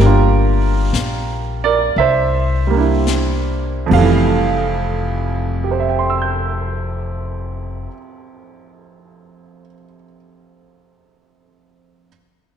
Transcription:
Already playing: G3 G4 A#4
0.00 G1 A#3 D4
0.06 F4
0.93 A#1, snare, hi-hat pedal
1.64 A#4 D5
1.95 C2 E5, brush sweep
2.00 C5
2.67 G3 A#3
2.74 D4 E4
3.07 snare, hi-hat pedal
3.86 F2 F3
3.91 F1 G3 A3 F5, kick, ride
3.99 E3
5.64 G4
5.71 C5
5.80 E5
5.89 G5
5.99 C6
6.10 E6
6.22 G6

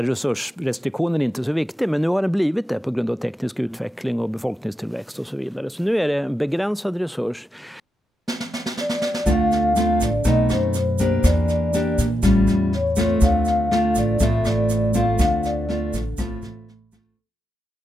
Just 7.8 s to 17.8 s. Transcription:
8.28 snare
8.40 snare
8.53 snare
8.66 snare
8.77 D5, snare
8.89 snare
9.02 snare
9.14 snare
9.26 D2 D3 A3 C4 F4, kick, snare, shaker
9.31 F5
9.51 F5, snare, shaker
9.76 A3 C4 F4, cross-stick, snare, shaker
10.00 A1 D5, kick, snare, shaker
10.24 B1 B2 A3 C4 D#4 D#5, kick, snare, shaker
10.49 F#2 C5, cross-stick, snare, shaker
10.74 snare, shaker
10.98 A#3 D4 G4 C5, kick, snare, shaker
11.24 E2 E3 D5, kick, cross-stick, snare, shaker
11.48 D5, snare, shaker
11.73 A#3 D4 G4, snare, shaker
11.98 A#2, kick, snare, shaker
12.22 A1 A2 G3 C#4 F4, kick, cross-stick, snare, shaker
12.47 E2, snare, shaker
12.73 C#5, snare
12.96 A3 C4 F4, kick, cross-stick, snare, shaker
13.21 D2 D3 F5, kick, snare, shaker
13.45 F5, snare, shaker
13.71 A3 C4 F4, cross-stick, snare
13.95 A1 D5, kick, snare, shaker
14.19 A1 A2 A3 C4 F4 E5, kick, snare, shaker
14.45 A1 D5, cross-stick, snare, shaker
14.69 snare, shaker
14.94 A3 C4 F4 F5, kick, snare, shaker
15.19 D2 D3 F5, kick, cross-stick, snare, shaker
15.43 D5, snare, shaker
15.69 A3 C4 F4, snare
15.93 A1, kick, snare, shaker
16.17 A1 A2 A3 C4 F4, kick, cross-stick, snare, shaker
16.42 A1, snare, shaker
16.68 snare
16.92 A3 C4 F4, kick, cross-stick, snare, shaker

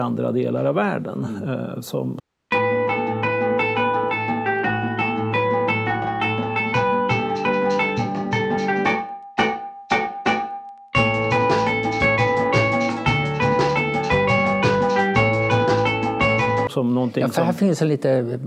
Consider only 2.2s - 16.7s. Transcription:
2.52 A2 B4, muted conga, low conga, low agogo
2.71 D4, high conga
2.87 A4 B4, low conga, low agogo
2.97 muted conga, high conga, low conga
3.06 A2, low agogo
3.23 E3 B4, high conga, low conga
3.41 A3, muted conga, low agogo
3.50 high conga, low conga
3.58 A2 A4, low conga
3.76 D4 B4, high conga, low agogo
3.86 muted conga, low conga
3.94 A4, low agogo
4.03 high conga
4.11 A2 A4
4.28 E3, muted conga, high conga, low conga, low agogo
4.46 A3 G4
4.63 A2 F#4, muted conga, low conga, low agogo
4.82 E4, high conga
4.98 F#4 A4, low conga, low agogo
5.08 muted conga, high conga, low conga
5.16 A2, low agogo
5.32 F#3 B4, high conga, low conga
5.51 A3, muted conga, low agogo
5.60 high conga, low conga
5.67 A2 A4, low conga
5.86 E4 F#4, high conga, low agogo
5.94 muted conga, low conga
6.02 F#4, low conga
6.07 low agogo
6.21 A2 A4
6.37 F#3, muted conga, high conga, low conga
6.42 low agogo
6.56 A3 A4
6.65 high conga
6.74 G2 B4, muted conga, low conga, low agogo, shekere
6.92 D4, high conga
7.09 G4 A4, low conga, low agogo, shekere
7.18 muted conga, high conga, low conga
7.26 D3, low agogo
7.36 shekere
7.44 G3 B4, high conga, low conga
7.53 shekere
7.62 B3, muted conga, low agogo
7.70 high conga, low conga, shekere
7.79 G2 A4, low conga
7.97 D4, high conga, low agogo, shekere
8.06 muted conga, low conga
8.15 G4, low conga, low agogo, shekere
8.24 high conga
8.32 D3 A4, shekere
8.50 G3, muted conga, high conga, low conga, low agogo
8.58 shekere
8.68 B3 G4
8.76 high conga, shekere
8.85 E3 F#3 A3 F#4 A4 D5, muted conga, low agogo, shekere
9.38 E3 F#3 A3 F#4 A4 D5, muted conga, low agogo, shekere
9.90 E3 F#3 A3 F#4 A4 D5, muted conga, low agogo, shekere
10.25 E3 F#3 A3 F#4 A4 D5, muted conga, low agogo, shekere
10.95 A1 A2 A4 C#5, kick, closed hi-hat, muted conga, high conga, low conga, low agogo, shekere
11.13 E3, closed hi-hat
11.22 shekere
11.30 A1 C#4 B4, closed hi-hat, high conga, low agogo, shekere
11.40 muted conga, shekere
11.48 A1 A2, snare, closed hi-hat, low agogo
11.58 low conga, shekere
11.66 C#4 A4, closed hi-hat, high conga, low conga
11.83 E4, closed hi-hat, muted conga, low conga, low agogo
11.92 shekere
12.00 A1 A2 A4 C#5, kick, closed hi-hat, high conga, low conga
12.18 E3 B4, closed hi-hat, low conga, low agogo, shekere
12.27 muted conga, shekere
12.36 C#4, closed hi-hat, high conga, low conga, low agogo
12.53 A1 A2 C#5, snare, closed hi-hat, low conga, shekere
12.63 low conga, shekere
12.72 C#4, closed hi-hat, muted conga, high conga, low conga, low agogo
12.81 shekere
12.89 C#4, muted clean electric guitar stroke, closed hi-hat, shekere
12.96 E4
13.05 D2 D3 F#4 A4, kick, closed hi-hat, muted conga, high conga, low conga, low agogo, shekere
13.22 F#3, closed hi-hat
13.34 shekere
13.40 D2 A3 B4, closed hi-hat, high conga, low conga, low agogo, shekere
13.51 muted conga, shekere
13.57 D2 D3, snare, closed hi-hat
13.61 low agogo
13.68 low conga, shekere
13.76 E3 A4, closed hi-hat, high conga, low conga
13.93 F#3, closed hi-hat, muted conga, low conga, low agogo
14.04 shekere
14.10 G1 G2 G4 B4, kick, closed hi-hat, high conga, low conga
14.20 low conga
14.27 G3 C#5, closed hi-hat, low conga, low agogo, shekere
14.38 muted conga, shekere
14.44 B3, closed hi-hat, high conga, low conga, low agogo
14.63 G1 B4, snare, closed hi-hat, shekere
14.71 shekere
14.80 F#2, closed hi-hat, muted conga, high conga, low conga, low agogo
14.89 shekere
14.96 G2 G4, closed hi-hat, shekere
15.14 A1 A2 A4 C#5, kick, closed hi-hat, muted conga, high conga, low conga, low agogo, shekere
15.31 E3, closed hi-hat
15.42 shekere
15.49 A1 C#4 B4, closed hi-hat, high conga, low conga, low agogo, shekere
15.60 muted conga, shekere
15.66 A1 A2, snare, closed hi-hat
15.70 low agogo
15.77 low conga, shekere
15.84 C#4 A4, closed hi-hat, high conga, low conga
16.02 E4, closed hi-hat, muted conga, low conga, low agogo
16.20 A1 A2 F#4 C#5, kick, closed hi-hat, high conga, low conga
16.29 A4, low conga
16.37 E3 B4, closed hi-hat, low conga, low agogo, shekere
16.48 muted conga, shekere
16.57 C#4, closed hi-hat, high conga, low conga, low agogo

